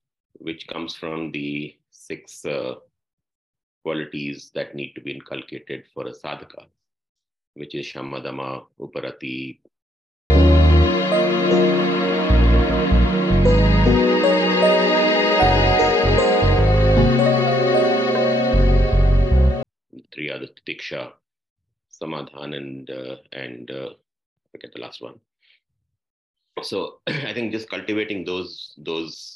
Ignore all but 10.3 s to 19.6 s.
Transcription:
10.30 13.42 F4 medium
10.30 11.15 C#5 medium
10.30 10.69 D#5 medium
10.30 10.70 F5 medium
10.34 10.82 D#2 loud
10.34 13.43 D#3 medium
10.34 16.54 F#3 medium
10.34 11.51 F#3 medium
10.34 13.43 A#3 medium
10.34 13.43 C#4 medium
10.34 11.51 C#4 medium
10.34 11.51 F4 medium
11.12 11.52 D#5 medium
11.51 11.87 F#3 medium
11.51 11.87 C#4 soft
11.51 11.87 F4 medium
11.51 13.03 A#4 medium
12.30 12.60 A#1 loud
12.69 12.78 A#1 soft
12.91 13.04 A#1 loud
13.30 13.48 F#1 medium
13.45 13.94 G#1 loud
13.45 19.63 G#3 medium
13.45 16.55 D#4 medium
13.45 16.55 G#4 medium
13.45 14.20 B4 medium
13.45 16.55 A#5 medium
13.85 14.98 B3 medium
13.85 14.99 F#4 medium
13.85 14.98 A#4 medium
14.23 14.64 C#5 loud
14.62 15.37 D#5 loud
15.40 15.71 F#1 medium
15.40 15.81 F#5 loud
15.79 15.90 F#1 soft
15.79 16.20 A#4 loud
16.03 16.16 F#1 medium
16.18 17.22 C5 medium
16.42 16.54 F#1 medium
16.58 17.06 G#1 loud
16.58 19.63 C3 medium
16.58 19.63 F#4 medium
16.97 19.63 C3 medium
16.97 19.63 A#3 medium
16.97 19.63 F#4 medium
16.97 18.73 G#4 medium
17.19 17.76 C#5 medium
17.26 18.93 D#5 medium
17.47 19.18 F5 medium
17.74 19.26 D#5 medium
18.15 19.63 C5 medium
18.53 18.83 F#1 medium
18.92 19.22 F#1 medium
19.31 19.48 C2 medium

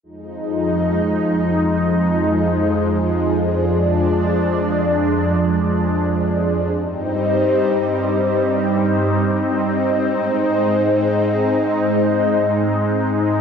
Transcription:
0.03 6.71 F2 medium
0.03 6.71 F3 medium
0.03 6.71 G#3 medium
0.03 3.36 D#4 medium
3.39 6.71 D4 medium
6.75 10.07 G2 medium
6.75 10.07 G3 medium
6.75 13.41 C4 medium
6.75 13.41 D#4 medium
10.10 13.41 G#2 medium
10.10 13.41 G#3 medium

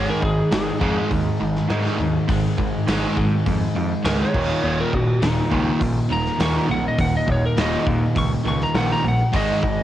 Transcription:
0.00 0.11 G#1 medium
0.00 0.21 G#2 medium
0.00 0.21 D#3 medium
0.00 0.21 G#3 loud
0.10 0.23 A#4 medium
0.22 0.41 G#1 loud
0.22 0.49 G#2 medium
0.22 0.49 D#3 medium
0.22 0.52 G#4 medium
0.22 kick medium
0.51 0.70 G#1 medium
0.51 0.78 G#2 medium
0.51 0.78 D#3 medium
0.51 1.10 G#4 loud
0.51 snare loud
0.51 open hi-hat medium
0.81 0.99 F2 medium
0.81 1.09 G#2 loud
0.81 1.09 D#3 loud
0.81 1.09 G#3 loud
0.81 kick medium
1.10 1.29 D#2 loud
1.10 1.37 G#2 medium
1.10 1.37 D#3 medium
1.10 kick medium
1.10 open hi-hat medium
1.40 1.58 G#1 medium
1.40 1.67 G#2 medium
1.40 1.67 D#3 medium
1.56 snare soft
1.70 1.88 G#2 medium
1.70 1.98 G#2 loud
1.70 1.98 D#3 loud
1.70 1.98 G#3 loud
1.70 snare loud
1.70 open hi-hat medium
1.85 snare soft
1.99 2.17 D#2 medium
1.99 2.26 G#2 medium
1.99 2.26 D#3 medium
2.28 2.47 G#1 loud
2.28 2.55 G#2 medium
2.28 2.55 D#3 medium
2.28 3.14 G#3 loud
2.28 kick loud
2.28 open hi-hat medium
2.58 2.76 G#1 medium
2.58 2.84 G#2 medium
2.58 2.85 D#3 medium
2.58 kick medium
2.87 3.05 G#1 medium
2.87 3.15 G#2 medium
2.87 3.16 D#3 medium
2.87 3.16 G#3 loud
2.87 snare loud
2.87 open hi-hat medium
3.15 3.43 G#2 medium
3.15 3.35 G#2 medium
3.15 3.43 D#3 medium
3.15 4.02 G#3 medium
3.15 kick medium
3.46 3.64 F2 medium
3.46 3.73 G#2 medium
3.46 3.73 D#3 medium
3.46 kick medium
3.46 open hi-hat medium
3.75 3.93 F2 medium
3.75 4.02 G#2 medium
3.75 4.02 D#3 medium
4.04 4.22 C#2 medium
4.04 4.32 G#2 medium
4.04 4.33 D#3 loud
4.04 4.33 G#3 loud
4.04 4.20 A#4 loud
4.04 snare loud
4.04 open hi-hat medium
4.23 4.78 C#5 loud
4.33 4.52 D#1 medium
4.33 4.61 D#2 medium
4.33 4.62 A#2 medium
4.33 4.62 D#3 loud
4.33 kick loud
4.33 crash loud
4.64 4.82 D#1 loud
4.64 4.91 D#2 medium
4.64 4.91 A#2 medium
4.64 4.92 D#3 medium
4.80 4.94 A#4 medium
4.93 5.11 D#1 loud
4.93 5.20 D#2 medium
4.93 5.20 A#2 medium
4.93 5.23 F#4 medium
4.93 kick medium
5.22 5.40 D#1 medium
5.22 5.49 D#2 medium
5.22 5.49 A#2 medium
5.22 6.08 D#3 medium
5.22 5.80 D#4 medium
5.22 snare loud
5.22 open hi-hat medium
5.51 5.70 C#2 loud
5.51 5.79 D#2 loud
5.51 5.79 A#2 loud
5.51 5.80 D#3 loud
5.51 kick medium
5.81 5.99 A#1 medium
5.81 6.08 D#2 medium
5.81 6.08 A#2 medium
5.81 kick medium
5.81 open hi-hat medium
6.09 6.28 D#1 medium
6.09 6.37 D#2 medium
6.09 6.37 A#2 medium
6.09 6.67 D#3 medium
6.09 6.40 A#5 loud
6.26 snare soft
6.40 6.58 D#2 medium
6.40 6.68 D#2 medium
6.40 6.68 A#2 loud
6.40 6.68 D#3 loud
6.40 6.58 C#6 medium
6.40 snare loud
6.40 open hi-hat medium
6.58 6.70 A#5 medium
6.69 6.87 A#1 medium
6.69 6.96 D#2 medium
6.69 6.96 A#2 medium
6.69 7.56 D#3 loud
6.69 6.85 F#5 loud
6.88 7.00 D#5 loud
6.98 7.17 D#1 medium
6.98 7.25 D#2 medium
6.98 7.25 A#2 medium
6.98 7.14 F#5 loud
6.98 kick loud
6.98 open hi-hat medium
7.17 7.29 D#5 loud
7.28 7.46 D#1 loud
7.28 7.54 D#2 medium
7.28 7.54 A#2 medium
7.28 kick medium
7.32 7.44 C#5 medium
7.46 7.59 A#4 medium
7.57 7.75 D#1 medium
7.57 7.85 D#2 medium
7.57 7.85 A#2 medium
7.57 7.85 D#3 loud
7.57 7.87 D#5 loud
7.57 snare loud
7.57 open hi-hat medium
7.87 8.05 D#2 medium
7.87 8.13 D#2 medium
7.87 8.14 A#2 medium
7.87 kick medium
8.16 8.34 C#2 loud
8.16 8.43 D#2 medium
8.16 8.43 A#2 medium
8.16 8.31 C#6 loud
8.16 kick medium
8.16 open hi-hat medium
8.44 8.64 C#2 medium
8.44 8.72 D#2 medium
8.44 8.72 A#2 medium
8.44 9.02 D#3 medium
8.48 8.61 C#6 loud
8.61 8.76 A#5 loud
8.61 snare soft
8.74 8.93 A#1 loud
8.74 9.02 D#2 loud
8.74 9.02 A#2 loud
8.74 9.03 D#3 loud
8.74 8.90 F#5 loud
8.74 snare loud
8.74 open hi-hat medium
8.91 9.05 A#5 loud
8.91 snare soft
9.04 9.22 A#1 medium
9.04 9.30 D#2 medium
9.04 9.31 A#2 medium
9.08 9.35 F#5 loud
9.32 9.52 G#1 loud
9.32 9.60 G#2 medium
9.32 9.61 D#3 loud
9.32 9.61 G#3 loud
9.32 9.83 D#5 medium
9.32 kick loud
9.32 open hi-hat medium
9.63 9.81 G#1 medium
9.63 9.83 G#2 medium
9.63 9.83 D#3 medium
9.63 kick medium

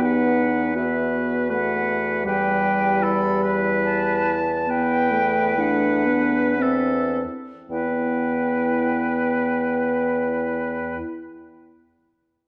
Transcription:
0.00 2.22 E2 soft
0.00 0.75 B3 soft
0.00 0.77 D#4 soft
0.00 0.73 B4 soft
0.05 0.76 F#5 medium
0.75 1.52 B3 soft
0.75 2.26 F#4 soft
0.75 1.49 B4 soft
0.75 1.54 E5 medium
1.50 2.26 A3 soft
1.50 2.24 B4 soft
1.50 2.26 F#5 medium
2.25 7.22 E2 soft
2.25 4.37 G3 soft
2.25 3.03 G4 soft
2.25 3.04 B4 soft
2.25 3.04 G5 medium
3.02 4.37 E4 soft
3.02 3.42 A4 soft
3.02 3.55 B5 medium
3.43 4.35 B4 soft
3.84 4.71 A5 medium
4.67 5.12 B3 soft
4.67 5.60 E4 soft
4.67 6.63 B4 soft
4.67 5.61 G5 medium
5.11 5.57 A3 soft
5.58 6.08 A3 soft
5.58 6.62 D4 soft
5.58 6.61 F#5 medium
6.06 6.57 B3 soft
6.58 7.23 C4 soft
6.58 7.25 C4 soft
6.58 7.17 E5 soft
6.62 7.26 A4 soft
7.69 10.98 E2 soft
7.69 10.98 B3 soft
7.69 10.99 E4 soft
7.69 11.00 B4 soft
7.69 10.98 G5 soft

